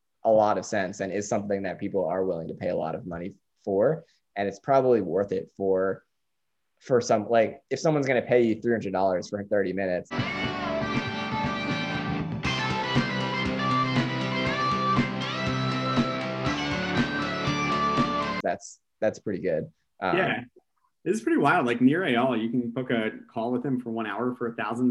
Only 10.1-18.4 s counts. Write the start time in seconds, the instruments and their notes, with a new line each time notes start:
Already playing: string machine G3 D5 D6, overdriven electric guitar G4
10.18 picked electric bass D2, overdriven electric guitar D3 G3 A3 D4, lead electric guitar F#4, string machine A5, floor tom, mid tom
10.43 kick, floor tom
10.68 lead electric guitar E4
10.81 lead electric guitar G4, floor tom
10.93 overdriven electric guitar D3 G3 A3 D4, kick, snare
11.06 mid tom
11.32 lead electric guitar A4, floor tom
11.43 picked electric bass D2, lead electric guitar G4, kick, snare
11.68 picked electric bass A1, overdriven electric guitar G3 A3 D4, snare
11.72 overdriven electric guitar D3
11.94 kick
12.07 mid tom
12.19 kick
12.32 floor tom
12.44 picked electric bass C2, overdriven electric guitar C3, string machine E3 G3 C4 G4 C5, lead electric guitar C5, kick, crash
12.58 lead electric guitar A4, snare
12.70 overdriven electric guitar G3, kick, ride
12.83 lead electric guitar B4
12.95 overdriven electric guitar C3, lead electric guitar C5, kick, snare, ride
13.10 lead electric guitar B4
13.20 overdriven electric guitar G3, ride
13.34 lead electric guitar C5
13.45 picked electric bass C2, overdriven electric guitar C3, kick, ride
13.59 lead electric guitar D5
13.70 picked electric bass C2, overdriven electric guitar C4, ride
13.84 lead electric guitar C5
13.96 overdriven electric guitar E4, lead electric guitar B4, snare, ride
14.09 lead electric guitar B4
14.21 overdriven electric guitar G3, ride
14.33 lead electric guitar C5
14.45 picked electric bass C2, overdriven electric guitar C3, lead electric guitar D5, kick, ride
14.60 snare
14.71 overdriven electric guitar G3, kick, ride
14.96 overdriven electric guitar C3, lead electric guitar C5, kick, snare, ride
15.21 overdriven electric guitar G3, lead electric guitar E5, ride
15.46 picked electric bass C2, overdriven electric guitar C3, kick, ride
15.71 picked electric bass C2, overdriven electric guitar C4, ride
15.96 overdriven electric guitar E4, snare, ride
16.21 overdriven electric guitar G3, ride
16.45 picked electric bass D2, overdriven electric guitar D3, string machine F#3 A3 D4 A4 D5, lead electric guitar E5, kick, crash
16.58 lead electric guitar F#5
16.71 overdriven electric guitar F#3, kick, ride
16.83 lead electric guitar F#5
16.95 overdriven electric guitar D3, lead electric guitar G5, kick, snare, ride
17.19 overdriven electric guitar F#3, lead electric guitar E5, ride
17.45 picked electric bass D2, overdriven electric guitar D3, lead electric guitar D5, kick, ride
17.71 picked electric bass D2, overdriven electric guitar A3, ride
17.97 overdriven electric guitar D4, snare, ride
18.21 overdriven electric guitar F#3, lead electric guitar C5, ride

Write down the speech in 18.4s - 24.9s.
that's that's pretty good. Um, yeah, this is pretty wild. Like Nir Eyal, you can book a call with him for one hour for thousand